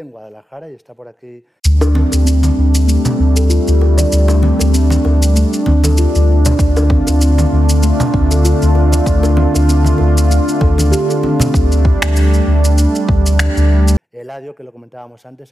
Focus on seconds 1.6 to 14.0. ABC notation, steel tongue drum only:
X:1
M:4/4
L:1/16
Q:"Swing 16ths" 1/4=97
K:Dm
V:1 name="Steel tongue drum"
z D C2 C4 A, z C A F3 d- | d D C2 C4 A, z C A F3 d | z D C2 C4 A, z C A F3 d- | d D C2 C4 A, z A D G A C C |
z16 |]